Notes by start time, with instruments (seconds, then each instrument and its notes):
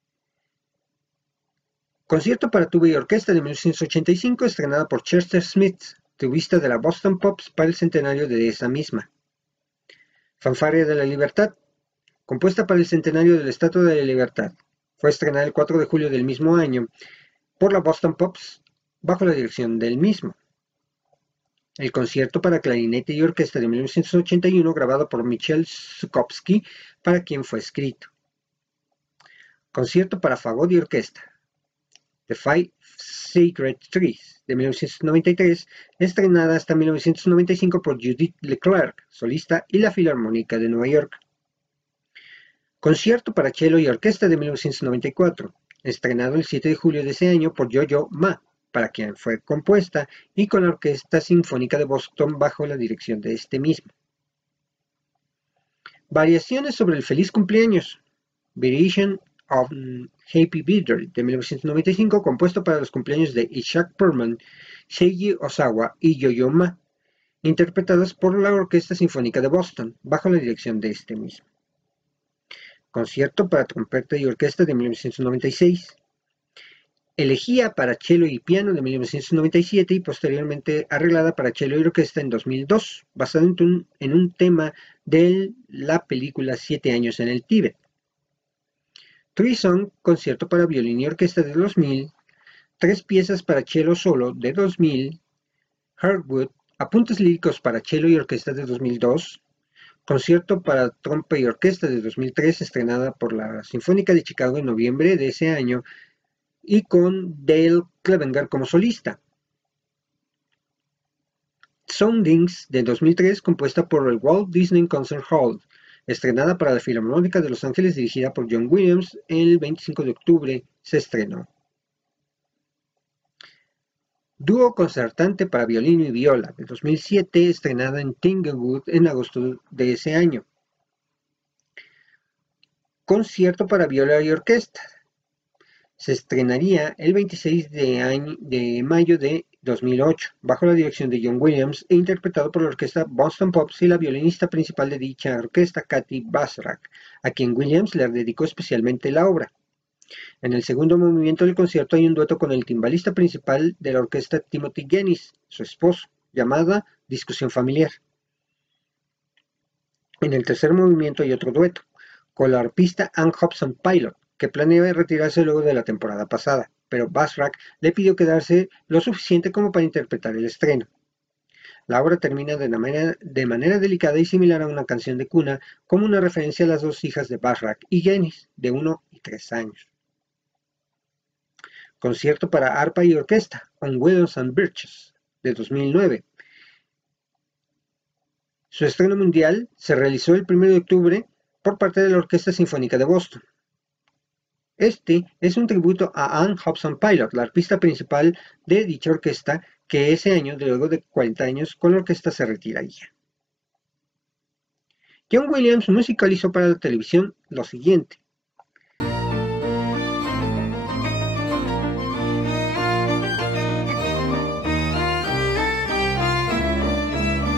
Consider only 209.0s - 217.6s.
Already playing: harpsichord A#3 D4 F4
209.00 double bass section A#1, harpsichord A#2, cello section A#2, violin section A#4 A#5
209.30 cello A3, viola section D4, violin section A4 A5
209.62 double bass section A#1, harpsichord A#2, cello section A#2, cello A#3, viola section D4, violin section A#4 A#5
209.93 viola section D4, cello D4, violin section D5 D6
210.20 harpsichord C4 D#4 F4
210.25 double bass section A1, harpsichord A2, cello section A2, cello C4, viola section D#4, violin section C5 C6
210.41 cello A3, violin section A4 A5
210.57 viola section D#4
210.72 cello A#3, violin section A#4 A#5
210.88 double bass section A1, cello section A2, harpsichord A2, cello C4, viola section D#4, violin section C5 C6
211.04 cello D#4, violin section D#5 D#6
211.20 viola section D#4
211.35 cello D4, violin section D5 D6
211.46 harpsichord A#3 D4 F4
211.51 double bass section A#1, harpsichord A#2, cello section A#2, cello C4, viola section D4, violin section C5 C6
211.67 cello A#3, violin section A#4 A#5
211.82 viola section D4
211.97 cello C4, violin section C5 C6
212.12 double bass section A#1, harpsichord A#2, cello section A#2, viola section D4, cello D4, violin section D5 D6
212.43 viola section D4, cello D#4, violin section D#5 D#6
212.75 double bass section A#1, cello section A#2, harpsichord A#2, viola section D4, cello F4, violin section F5 F6
213.07 cello D4, viola section D4, violin section D5 D6
213.22 cello G4, violin section G5 G6
213.38 double bass section A#1, cello section A#2, harpsichord A#2, viola section D4, cello F4, violin section F5 F6
213.54 cello D#4, violin section D#5 D#6
213.69 viola section D4
213.85 cello D4, violin section D5 D6
213.97 harpsichord A#3 D#4 G4, viola section D#4, violin section D#6
214.01 cello section D#2, double bass section D#2, harpsichord D#2, cello D#4, violin section D#5
214.16 cello C4, violin section C5 C6
214.32 cello D4, viola section D#4, violin section D5 D6
214.63 double bass section D#2, cello section D#2, harpsichord D#2, viola section D#4, cello D#4, violin section D#5 D#6
214.94 viola section D#4, cello F4, violin section F5 F6
215.22 double bass section C2, harpsichord C4 D#4 G4, violin section G6
215.26 cello section C2, harpsichord C2, viola section D#4, cello G4, violin section G5
215.57 viola section D#4, cello A4, violin section A5 A6
215.87 cello section C2, double bass section C2, harpsichord C2, viola section D#4, cello G4, violin section G5 G6
216.18 viola section D#4, cello F4, violin section F5 F6
216.46 harpsichord A#3 E4 G4, violin section E6
216.50 double bass section C#2, harpsichord C#2, cello section C#2, viola section A#3, cello E4, violin section E5
216.81 viola section A#3, cello D4, violin section D5 D6
217.12 cello section C#2, double bass section C#2, harpsichord C#2, viola section A#3, cello E4, violin section E5 E6
217.43 viola section A#3, cello D4, violin section D5 D6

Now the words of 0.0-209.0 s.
Concierto para tuba y orquesta de 1985, estrenada por Chester Smith, tubista de la Boston Pops para el centenario de esa misma. Fanfaria de la Libertad, compuesta para el centenario del Estatua de la Libertad. Fue estrenada el 4 de julio del mismo año por la Boston Pops bajo la dirección del mismo. El concierto para clarinete y orquesta de 1981 grabado por Michel Sukowski, para quien fue escrito. Concierto para fagot y orquesta The Five Sacred Trees de 1993, estrenada hasta 1995 por Judith Leclerc, solista y la Filarmónica de Nueva York. Concierto para cello y orquesta de 1994, estrenado el 7 de julio de ese año por Yo-Yo Ma, para quien fue compuesta, y con la Orquesta Sinfónica de Boston bajo la dirección de este mismo. Variaciones sobre el feliz cumpleaños. Variation of Happy Birthday de 1995, compuesto para los cumpleaños de Ishak Perman, Seiji Osawa y Yo-Yo Ma, interpretadas por la Orquesta Sinfónica de Boston, bajo la dirección de este mismo. Concierto para trompeta y orquesta de 1996. Elegía para cello y piano de 1997 y posteriormente arreglada para cello y orquesta en 2002, basado en un, en un tema de la película Siete años en el Tíbet. Song, concierto para violín y orquesta de 2000, tres piezas para cello solo de 2000, Hardwood, apuntes líricos para cello y orquesta de 2002, concierto para trompa y orquesta de 2003 estrenada por la Sinfónica de Chicago en noviembre de ese año y con Dale Clevenger como solista. Soundings de 2003 compuesta por el Walt Disney Concert Hall Estrenada para la Filarmónica de Los Ángeles dirigida por John Williams, el 25 de octubre se estrenó. dúo concertante para violín y viola, de 2007, estrenada en Tanglewood en agosto de ese año. Concierto para viola y orquesta. Se estrenaría el 26 de, de mayo de 2008, bajo la dirección de John Williams e interpretado por la orquesta Boston Pops y la violinista principal de dicha orquesta, Kathy Basrak, a quien Williams le dedicó especialmente la obra. En el segundo movimiento del concierto hay un dueto con el timbalista principal de la orquesta Timothy Genis, su esposo, llamada Discusión Familiar. En el tercer movimiento hay otro dueto, con la arpista Ann Hobson Pilot, que planea retirarse luego de la temporada pasada, pero Basrak le pidió quedarse lo suficiente como para interpretar el estreno. La obra termina de manera, de manera, delicada y similar a una canción de cuna, como una referencia a las dos hijas de Basrak y Genis, de 1 y 3 años. Concierto para arpa y orquesta, On Willows and Birches, de 2009. Su estreno mundial se realizó el 1 de octubre por parte de la Orquesta Sinfónica de Boston. Este es un tributo a Anne Hobson Pilot, la arpista principal de dicha orquesta, que ese año, luego de 40 años, con la orquesta se retiraría. John Williams musicalizó para la televisión lo siguiente.